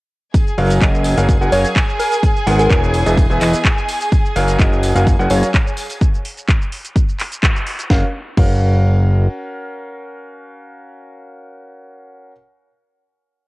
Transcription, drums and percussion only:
0.34 kick loud
0.34 closed hi-hat medium
0.34 tambourine soft
0.34 shaker medium
0.47 shaker soft
0.58 open hi-hat loud
0.58 tambourine medium
0.70 closed hi-hat medium
0.70 tambourine medium
0.70 shaker medium
0.81 kick loud
0.81 clap loud
0.81 closed hi-hat medium
0.81 tambourine soft
0.81 shaker medium
0.95 shaker soft
1.04 open hi-hat loud
1.04 tambourine medium
1.17 closed hi-hat medium
1.17 tambourine soft
1.17 shaker medium
1.29 kick loud
1.29 closed hi-hat medium
1.29 tambourine soft
1.29 shaker medium
1.42 shaker soft
1.52 open hi-hat loud
1.52 tambourine loud
1.64 closed hi-hat medium
1.64 tambourine medium
1.64 shaker medium
1.76 kick loud
1.76 clap loud
1.76 closed hi-hat medium
1.76 tambourine soft
1.76 shaker medium
1.89 shaker soft
2.00 open hi-hat loud
2.00 tambourine medium
2.11 closed hi-hat medium
2.11 tambourine medium
2.11 shaker medium
2.23 kick loud
2.23 closed hi-hat medium
2.23 tambourine soft
2.23 shaker medium
2.36 shaker soft
2.47 open hi-hat loud
2.47 tambourine medium
2.59 closed hi-hat medium
2.59 tambourine medium
2.59 shaker medium
2.70 kick loud
2.70 clap loud
2.70 closed hi-hat medium
2.70 tambourine soft
2.70 shaker medium
2.84 shaker soft
2.94 open hi-hat loud
2.94 tambourine medium
3.06 closed hi-hat medium
3.06 tambourine medium
3.06 shaker medium
3.18 kick loud
3.18 closed hi-hat medium
3.18 tambourine soft
3.18 shaker medium
3.31 shaker soft
3.41 clap medium
3.41 open hi-hat loud
3.41 tambourine loud
3.53 closed hi-hat medium
3.53 tambourine medium
3.53 shaker medium
3.65 kick loud
3.65 clap loud
3.65 closed hi-hat medium
3.65 shaker medium
3.78 shaker soft
3.89 open hi-hat loud
3.89 tambourine loud
4.00 closed hi-hat medium
4.00 tambourine medium
4.00 shaker medium
4.12 kick loud
4.12 closed hi-hat medium
4.12 tambourine soft
4.12 shaker medium
4.25 shaker soft
4.36 open hi-hat loud
4.36 tambourine medium
4.48 closed hi-hat medium
4.48 tambourine medium
4.48 shaker medium
4.59 kick loud
4.59 clap loud
4.59 closed hi-hat medium
4.59 tambourine soft
4.59 shaker medium
4.73 shaker soft
4.83 open hi-hat loud
4.83 tambourine loud
4.95 closed hi-hat medium
4.95 tambourine medium
4.95 shaker medium
5.07 kick loud
5.07 closed hi-hat medium
5.07 tambourine soft
5.07 shaker medium
5.20 shaker soft
5.30 open hi-hat loud
5.30 tambourine loud
5.43 closed hi-hat medium
5.43 tambourine medium
5.43 shaker medium
5.54 kick loud
5.54 clap loud
5.54 closed hi-hat soft
5.54 tambourine soft
5.54 shaker medium
5.67 shaker soft
5.77 open hi-hat loud
5.77 tambourine loud
5.90 closed hi-hat medium
5.90 tambourine medium
5.90 shaker medium
6.01 kick loud
6.01 closed hi-hat soft
6.01 shaker medium
6.14 shaker soft
6.25 open hi-hat loud
6.37 closed hi-hat medium
6.37 shaker medium
6.48 kick loud
6.48 clap loud
6.48 closed hi-hat medium
6.48 shaker medium
6.62 shaker soft
6.72 open hi-hat loud
6.85 closed hi-hat medium
6.85 shaker medium
6.96 kick loud
6.96 closed hi-hat medium
6.96 shaker medium
7.09 shaker soft
7.19 clap medium
7.19 open hi-hat loud
7.32 closed hi-hat medium
7.32 shaker medium
7.43 kick loud
7.43 clap loud
7.43 closed hi-hat soft
7.43 shaker medium
7.56 shaker soft
7.67 open hi-hat loud
7.79 closed hi-hat medium
7.79 shaker medium
7.90 kick loud
7.90 snare medium
8.37 kick loud
8.37 crash medium

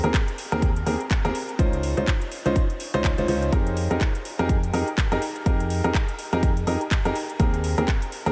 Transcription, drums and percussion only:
0.04 closed hi-hat soft
0.14 kick loud
0.14 clap loud
0.14 closed hi-hat medium
0.28 closed hi-hat soft
0.38 open hi-hat loud
0.52 closed hi-hat soft
0.62 kick loud
0.62 closed hi-hat medium
0.76 closed hi-hat soft
0.86 open hi-hat loud
1.01 closed hi-hat soft
1.11 kick loud
1.11 clap loud
1.11 closed hi-hat medium
1.25 closed hi-hat soft
1.35 open hi-hat loud
1.49 closed hi-hat soft
1.59 kick loud
1.59 closed hi-hat medium
1.73 closed hi-hat soft
1.83 open hi-hat loud
1.97 closed hi-hat soft
2.07 kick loud
2.07 clap loud
2.07 closed hi-hat medium
2.21 closed hi-hat soft
2.32 open hi-hat medium
2.46 closed hi-hat soft
2.56 kick loud
2.56 closed hi-hat medium
2.70 closed hi-hat soft
2.80 open hi-hat loud
2.94 closed hi-hat soft
3.04 kick loud
3.04 clap loud
3.04 closed hi-hat medium
3.18 closed hi-hat soft
3.28 open hi-hat loud
3.42 closed hi-hat soft
3.53 kick loud
3.53 closed hi-hat medium
3.67 closed hi-hat soft
3.77 open hi-hat loud
3.91 closed hi-hat soft
4.01 kick loud
4.01 clap loud
4.01 closed hi-hat medium
4.15 closed hi-hat soft
4.25 open hi-hat loud
4.39 closed hi-hat soft
4.49 kick loud
4.49 closed hi-hat medium
4.63 closed hi-hat soft
4.74 open hi-hat loud
4.88 closed hi-hat soft
4.98 kick loud
4.98 clap loud
4.98 closed hi-hat medium
5.12 closed hi-hat soft
5.22 open hi-hat medium
5.36 closed hi-hat soft
5.46 kick loud
5.46 closed hi-hat medium
5.60 closed hi-hat soft
5.70 open hi-hat loud
5.84 closed hi-hat soft
5.94 kick loud
5.94 clap loud
5.94 closed hi-hat medium
6.09 closed hi-hat soft
6.19 open hi-hat medium
6.33 closed hi-hat soft
6.43 kick loud
6.43 closed hi-hat medium
6.57 closed hi-hat soft
6.67 open hi-hat loud
6.81 closed hi-hat soft
6.91 kick loud
6.91 clap loud
6.91 closed hi-hat medium
7.05 closed hi-hat soft
7.15 open hi-hat medium
7.30 closed hi-hat soft
7.40 kick loud
7.40 closed hi-hat medium
7.54 closed hi-hat soft
7.64 open hi-hat loud
7.78 closed hi-hat soft
7.88 kick loud
7.88 clap loud
7.88 closed hi-hat medium
8.02 closed hi-hat soft
8.12 open hi-hat medium
8.26 closed hi-hat soft

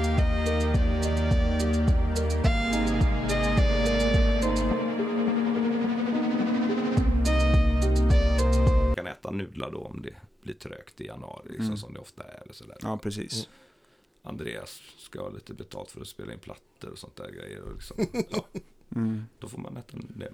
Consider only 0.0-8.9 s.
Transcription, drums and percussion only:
0.04 shaker soft
0.18 kick medium
0.18 shaker soft
0.46 shaker medium
0.60 shaker soft
0.74 kick medium
0.74 shaker soft
1.03 shaker medium
1.17 shaker soft
1.31 kick loud
1.31 shaker soft
1.60 shaker medium
1.73 shaker soft
1.88 kick medium
1.88 shaker soft
2.16 shaker medium
2.30 shaker soft
2.44 kick loud
2.44 shaker soft
2.73 shaker medium
2.87 shaker soft
3.01 kick medium
3.01 shaker soft
3.29 shaker medium
3.43 shaker soft
3.57 kick loud
3.57 shaker soft
3.86 shaker medium
4.00 shaker soft
4.14 kick loud
4.14 shaker soft
4.42 shaker medium
4.56 shaker soft
6.97 kick loud
6.97 shaker soft
7.25 shaker medium
7.40 shaker soft
7.54 kick loud
7.54 shaker soft
7.82 shaker medium
7.96 shaker soft
8.10 kick loud
8.10 shaker soft
8.39 shaker medium
8.53 shaker soft
8.67 kick loud
8.67 shaker soft

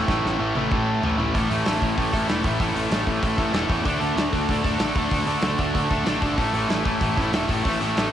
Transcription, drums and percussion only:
0.08 kick loud
0.08 snare medium
0.26 snare medium
0.55 high tom medium
0.71 kick medium
0.71 mid tom medium
1.03 floor tom medium
1.20 floor tom medium
1.35 kick loud
1.35 open hi-hat medium
1.51 open hi-hat medium
1.65 snare loud
1.65 open hi-hat medium
1.82 kick medium
1.82 open hi-hat medium
1.98 kick medium
1.98 open hi-hat medium
2.13 kick medium
2.13 open hi-hat medium
2.29 snare loud
2.29 open hi-hat medium
2.44 kick medium
2.44 open hi-hat medium
2.60 kick medium
2.60 open hi-hat medium
2.76 open hi-hat medium
2.91 snare loud
2.91 open hi-hat medium
3.07 kick medium
3.07 open hi-hat medium
3.23 kick medium
3.23 open hi-hat medium
3.38 kick medium
3.38 open hi-hat medium
3.54 snare loud
3.54 open hi-hat medium
3.70 kick medium
3.70 open hi-hat medium
3.86 kick loud
3.86 open hi-hat medium
4.01 open hi-hat medium
4.18 snare loud
4.18 open hi-hat medium
4.33 kick medium
4.33 open hi-hat medium
4.49 kick medium
4.49 open hi-hat medium
4.65 kick medium
4.65 open hi-hat medium
4.79 snare loud
4.79 open hi-hat medium
4.95 kick loud
4.95 open hi-hat medium
5.11 kick medium
5.11 open hi-hat medium
5.27 open hi-hat medium
5.42 snare loud
5.42 open hi-hat medium
5.58 kick medium
5.58 open hi-hat medium
5.75 kick medium
5.75 open hi-hat medium
5.90 kick medium
5.90 open hi-hat medium
6.06 snare loud
6.06 open hi-hat medium
6.22 kick medium
6.22 open hi-hat medium
6.38 kick medium
6.38 open hi-hat medium
6.54 open hi-hat medium
6.69 snare medium
6.69 open hi-hat medium
6.85 kick medium
6.85 open hi-hat medium
7.00 kick medium
7.00 open hi-hat medium
7.17 kick medium
7.17 open hi-hat medium
7.33 snare loud
7.33 open hi-hat medium
7.49 kick medium
7.49 open hi-hat medium
7.65 kick medium
7.65 open hi-hat medium
7.81 open hi-hat medium
7.97 snare loud
7.97 open hi-hat medium

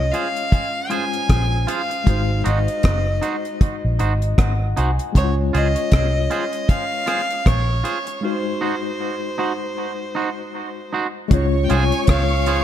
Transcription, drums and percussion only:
0.14 closed hi-hat medium
0.36 closed hi-hat soft
0.52 kick loud
0.52 closed hi-hat medium
0.90 closed hi-hat medium
1.13 closed hi-hat soft
1.29 kick loud
1.29 cross-stick medium
1.29 closed hi-hat medium
1.68 closed hi-hat medium
1.91 closed hi-hat soft
2.07 kick loud
2.07 closed hi-hat medium
2.46 closed hi-hat medium
2.68 closed hi-hat soft
2.83 kick loud
2.83 cross-stick loud
2.83 closed hi-hat medium
3.23 closed hi-hat medium
3.45 closed hi-hat soft
3.61 kick loud
3.61 closed hi-hat medium
3.99 closed hi-hat medium
4.22 closed hi-hat soft
4.38 kick loud
4.38 cross-stick loud
4.38 closed hi-hat medium
4.77 closed hi-hat medium
4.99 closed hi-hat medium
5.15 kick loud
5.15 closed hi-hat medium
5.55 closed hi-hat medium
5.76 closed hi-hat medium
5.92 kick loud
5.92 cross-stick loud
5.92 closed hi-hat medium
6.31 closed hi-hat medium
6.53 closed hi-hat soft
6.69 kick loud
6.69 closed hi-hat medium
7.07 cross-stick medium
7.07 closed hi-hat medium
7.30 closed hi-hat soft
7.46 kick loud
7.46 cross-stick medium
7.46 closed hi-hat medium
7.85 closed hi-hat medium
8.07 closed hi-hat medium
11.31 kick loud
11.31 closed hi-hat medium
11.70 closed hi-hat medium
11.92 closed hi-hat soft
12.07 kick loud
12.07 cross-stick loud
12.07 closed hi-hat medium
12.46 closed hi-hat medium

